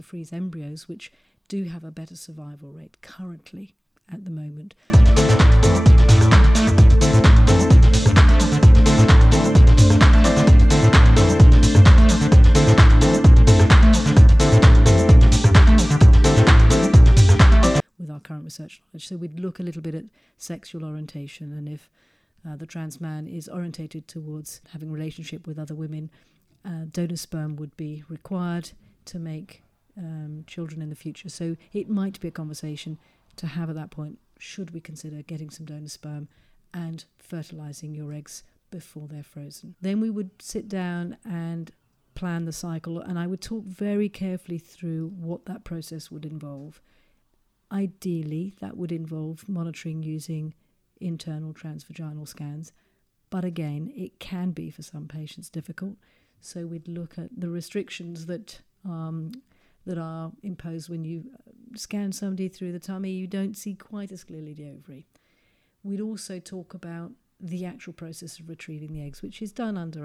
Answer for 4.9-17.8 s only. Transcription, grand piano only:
\new Staff \with { instrumentName = "Grand piano" } { \time 4/4 \key a \phrygian \tempo 4 = 130 r8 <c' e' a'>8 r8 <c' e' a'>16 r2 r16 | r8 <c' e' a'>8 r8 <c' e' a'>8 r2 | r8 <c' e' a'>8 r8 <c' e' a'>16 r4. r16 <c' e' d''>8 | r8 <c' e' a'>8 r8 <c' e' a'>8 r2 |
r8 <c' e' a'>8 r8 <c' e' a'>16 r8. <c' e' a'>16 r4 r16 | r8 <c' e' a'>8 r8 <c' e' a'>8 r2 | r8 <c' e' a'>8 r8 <c' e' a'>16 r4. r16 <c' e' d''>8 | }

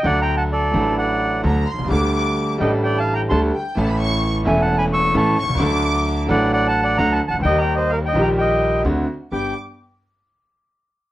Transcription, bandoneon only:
\new Staff \with { instrumentName = "Bandoneon" } { \time 4/4 \key d \phrygian \tempo 4 = 130 \tuplet 3/2 { <d'' fis''>8 <g'' bes''>8 <fis'' a''>8 } <a' d''>4 <d'' fis''>4 r4 | r4. <ees'' g''>8 \tuplet 3/2 { <d'' g''>8 <f'' a''>8 <g'' bes''>8 } <a'' c'''>8 r8 | r4 \tuplet 3/2 { r8. <e'' aes''>8 <fis'' a''>16~ <fis'' a''>16 <aes'' b''>8 <cis''' e'''>8. } <a'' cis'''>8 r8 | r4. <d'' fis''>8 \tuplet 3/2 { <d'' fis''>8 <fis'' a''>8 <d'' fis''>8 <fis'' bes''>8 <fis'' a''>8 <fis'' a''>8 } |
\tuplet 3/2 { <ees'' g''>8 <g'' bes''>8 <c'' ees''>8 <bes' f''>8 <ees'' g''>8 <g'' bes''>8 } <ees'' g''>4 r4 | g''8 r2. r8 | }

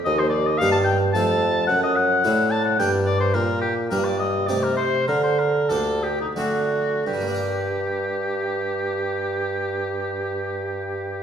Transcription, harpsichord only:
\new Staff \with { instrumentName = "Harpsichord" } { \time 3/4 \key g \minor \tempo 4 = 99 ees,4 <g, bes ees' g'>4 <f, a c' a'>4 | fis,4 <a, c' d' a'>4 <g, bes d' g'>4 | bes,4 <g, bes d' g'>4 <c a ees' g'>4 | d4 <d, bes d' g'>4 <d a c' d'>4 |
<g, g bes d' bes'>2.~ | <g, g bes d' bes'>2. | }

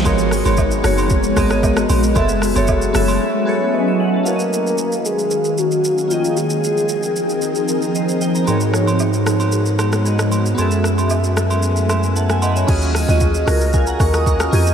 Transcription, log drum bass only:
\new Staff \with { instrumentName = "Log drum bass" } { \clef bass \time 4/4 \key ees \minor \tempo 4 = 114 aes,,8. aes,,8. ges,,4 aes,,4 bes,,8 | ges,,8. ges,,8. ges,,8 r2 | r1 | r1 |
r1 | r1 | ees,8. ees,8. des,4 ees,4 f,8 | }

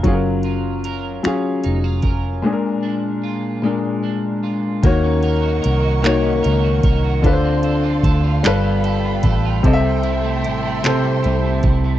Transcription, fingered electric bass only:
\new Staff \with { instrumentName = "Fingered electric bass" } { \clef bass \time 6/8 \key ges \lydian \tempo 4. = 50 ges,,4. r8 f,,4 | r2. | ees,4 c,4 des,8 c,8 | d,4 d,8 g,,4 a,,8 |
c,4 a,,4 c,8 c,8 | }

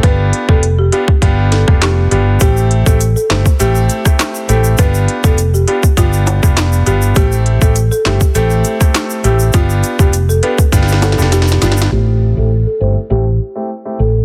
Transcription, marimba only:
\new Staff \with { instrumentName = "Marimba" } { \time 4/4 \key a \minor \tempo 4 = 101 b'16 r8 a'16 r16 g'16 g'16 r8. a'16 r16 g'16 r16 g'16 r16 | g'16 r8 a'16 r16 a'16 r8 g'8. r8. a'16 r16 | b'16 r8 a'16 r16 g'16 g'16 r16 f'8. r8. g'16 r16 | g'16 r8 a'16 r16 a'16 g'16 r16 a'8. r8. g'16 r16 |
f'16 r8 g'16 r16 a'16 b'16 r8. a'16 r16 g'16 r16 f'16 r16 | g'16 r8 a'16 r16 a'16 c''16 r16 g'8. r8. a'16 r16 | }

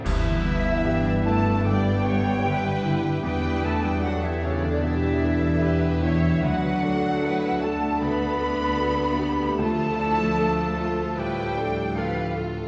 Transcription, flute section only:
\new Staff \with { instrumentName = "Flute section" } { \time 4/4 \key g \major \tempo 4 = 76 e''4. a''8 g''2 | g''8 a''16 g''16 fis''16 e''16 cis''16 d''16 e''4. e''8 | fis''4. a''8 b''2 | a''2 g''4 f''8 r8 | }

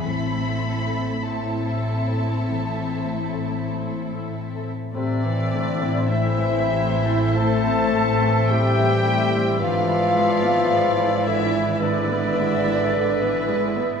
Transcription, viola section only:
\new Staff \with { instrumentName = "Viola section" } { \clef bass \time 4/4 \key a \minor \tempo 4 = 52 << { e'4 e'2. | e'1 | e'1 | } \\ { c'4 c'2~ c'8. r16 | c16 e16 a16 c'16 a16 e16 c16 e16 a16 c'16 a16 e16 c16 e16 a16 c'16 | d16 e16 gis16 b16 gis16 e16 d16 e16 gis16 b16 gis16 e16 d16 e16 gis16 b16 | } >> }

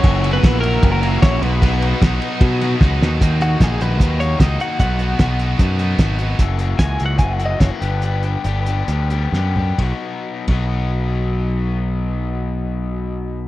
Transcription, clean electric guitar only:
\new Staff \with { instrumentName = "Clean electric guitar" } { \time 4/4 \key b \major \tempo 4 = 150 cis''8. b'8. ais'8. ais'8. cis''8 b'8~ | b'2. r4 | r8 fis'8 gis'8 b'4 cis''8 dis''8 fis''8 | fis''2 r2 |
r4 \tuplet 3/2 { gis''4 fis''8 gis''8 fis''8 dis''8 cis''8 b'4~ } | b'2~ b'8 r4. | r1 | r1 | }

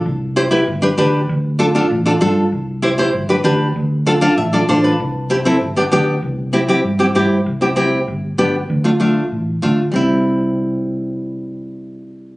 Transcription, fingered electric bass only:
\new Staff \with { instrumentName = "Fingered electric bass" } { \clef bass \time 4/4 \key c \major \tempo 4 = 194 c,2 g,,4 d,4 | d,2 a,,4 g,4 | c,2 g,,4 d,4 | d,2 a,,4 a,,4 |
c,2 g,,4 d,4 | c,2 g,4 g,4 | c,2 g,,4 g,,4 | d,2 a,,4 d,4 |
c,1~ | c,1 | }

